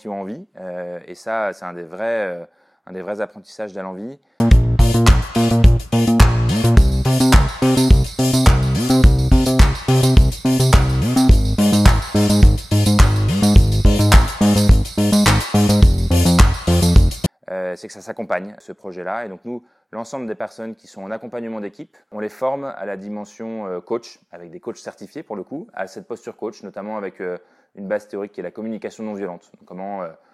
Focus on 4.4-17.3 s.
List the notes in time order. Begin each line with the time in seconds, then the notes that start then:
4.51 A#1, kick, closed hi-hat
4.79 A#2, kick, open hi-hat
4.94 A#2, closed hi-hat
5.07 A#1, kick, clap, closed hi-hat
5.22 closed hi-hat
5.35 A#2, open hi-hat
5.51 A#2, closed hi-hat
5.64 A#1, kick, closed hi-hat
5.80 closed hi-hat
5.92 A#2, open hi-hat
6.07 A#2, closed hi-hat
6.20 A#1, kick, clap, closed hi-hat
6.49 A#2, open hi-hat
6.64 A#2, closed hi-hat
6.77 C2, kick, closed hi-hat, tambourine
6.92 tambourine
7.05 C3, open hi-hat
7.20 C3, closed hi-hat, tambourine
7.33 C2, kick, clap, closed hi-hat
7.48 tambourine
7.62 C3, open hi-hat
7.77 C3, closed hi-hat, tambourine
7.90 C2, kick, closed hi-hat, tambourine
8.04 closed hi-hat, tambourine
8.19 C3, open hi-hat
8.33 C3, closed hi-hat, tambourine
8.46 C2, kick, clap, closed hi-hat
8.63 tambourine
8.75 C3, open hi-hat
8.89 C3, closed hi-hat, tambourine
9.04 C2, kick, closed hi-hat, tambourine
9.19 tambourine
9.32 C3, kick, open hi-hat
9.46 C3, closed hi-hat, tambourine
9.60 C2, kick, clap, closed hi-hat, tambourine
9.75 tambourine
9.88 C3, open hi-hat
10.03 C3, closed hi-hat, tambourine
10.17 C2, kick, closed hi-hat, tambourine
10.32 closed hi-hat, tambourine
10.45 C3, open hi-hat
10.59 C3, closed hi-hat, tambourine
10.74 C2, kick, clap, closed hi-hat
10.89 tambourine
11.01 C3, open hi-hat
11.16 C3, closed hi-hat, tambourine
11.29 G#1, kick, closed hi-hat, tambourine
11.45 tambourine
11.58 G#2, open hi-hat
11.72 G#2, closed hi-hat, tambourine
11.86 G#1, kick, clap, closed hi-hat
12.02 tambourine
12.15 G#2, open hi-hat
12.29 G#2, closed hi-hat, tambourine
12.43 G#1, kick, closed hi-hat, tambourine
12.58 closed hi-hat, tambourine
12.71 G#2, open hi-hat
12.86 G#2, closed hi-hat, tambourine
13.00 G#1, kick, clap, closed hi-hat, tambourine
13.16 tambourine
13.28 G#2, open hi-hat
13.42 G#2, closed hi-hat, tambourine
13.56 G#1, kick, closed hi-hat, tambourine
13.72 closed hi-hat, tambourine
13.85 G#2, kick, open hi-hat
13.99 G#2, closed hi-hat, tambourine
14.13 G#1, kick, clap, closed hi-hat, tambourine
14.28 closed hi-hat, tambourine
14.41 G#2, open hi-hat
14.56 G#2, closed hi-hat, tambourine
14.69 G#1, kick, closed hi-hat
14.85 closed hi-hat, tambourine
14.98 G#2, open hi-hat
15.12 G#2, closed hi-hat, tambourine
15.26 G#1, clap, closed hi-hat, tambourine
15.40 closed hi-hat, tambourine
15.54 G#2, open hi-hat
15.69 G#2, closed hi-hat, tambourine
15.82 F1, kick, closed hi-hat, tambourine
15.98 tambourine
16.10 F2, open hi-hat
16.25 F2, closed hi-hat, tambourine
16.39 F1, kick, clap, closed hi-hat
16.54 tambourine
16.67 F2, open hi-hat
16.82 F2, closed hi-hat, tambourine
16.96 F1, kick, closed hi-hat
17.11 closed hi-hat, tambourine